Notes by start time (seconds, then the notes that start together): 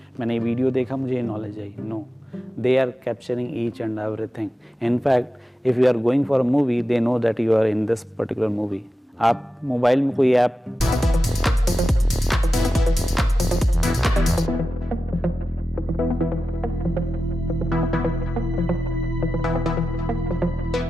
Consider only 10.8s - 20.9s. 10.81 B1 E3 B3 E4, mid tom, open hi-hat, ride, tambourine
10.92 B1 B3, closed hi-hat, tambourine
11.03 E3 B3 E4, kick, closed hi-hat, mid tom, ride, tambourine
11.14 E3, closed hi-hat
11.24 E1, mid tom, open hi-hat, ride, tambourine
11.35 E1, closed hi-hat, tambourine
11.46 A#3, kick, clap, closed hi-hat, mid tom, ride, tambourine
11.57 closed hi-hat
11.67 E1 F3, mid tom, open hi-hat, ride, tambourine
11.79 E1 F3, closed hi-hat, tambourine
11.89 kick, closed hi-hat, mid tom, ride, tambourine
12.00 E1, closed hi-hat
12.10 D1, mid tom, open hi-hat, ride, tambourine
12.22 E1, closed hi-hat, tambourine
12.32 E3, kick, clap, closed hi-hat, mid tom, ride
12.43 E3, closed hi-hat
12.53 F1 E3 B3 E4, mid tom, open hi-hat, ride, tambourine
12.65 F1 B3, closed hi-hat, tambourine
12.75 E3 B3 E4, kick, closed hi-hat, mid tom, ride, tambourine
12.86 E3, closed hi-hat
12.97 E1, mid tom, open hi-hat, ride, tambourine
13.08 E1, closed hi-hat, tambourine
13.18 A#3, kick, clap, closed hi-hat, mid tom, ride, tambourine
13.30 closed hi-hat
13.40 E1 F3, mid tom, open hi-hat, ride, tambourine
13.51 E1 F3, closed hi-hat, tambourine
13.61 kick, closed hi-hat, mid tom, ride, tambourine
13.73 E2, closed hi-hat
13.83 E1 E3 B3 E4, mid tom, open hi-hat, ride, tambourine
13.94 B1, closed hi-hat, tambourine
14.05 A#3, kick, clap, closed hi-hat, mid tom, ride
14.16 E3 G3 B3 E4, closed hi-hat
14.26 E2, mid tom, open hi-hat, ride, tambourine
14.38 E1 E3, closed hi-hat, tambourine
14.48 E1 E3 B3 E4
14.59 E3
14.91 A#3
15.13 F3
15.24 F3
15.77 E3
15.89 E3
15.99 E3 B3 E4
16.10 B3
16.20 E3 B3 E4
16.32 E3
16.63 A#3
16.85 F3
16.97 F3
17.50 E3
17.61 E3
17.72 E3 B3 E4
17.83 B3
17.93 E3 B3 E4
18.04 E3
18.36 A#3
18.58 F3
18.69 F3
19.23 E3
19.34 E3
19.44 E3 B3 E4
19.56 B3
19.66 E3 B3 E4
19.77 E3
20.09 A#3
20.31 F3
20.42 F3
20.74 E3 B3 E4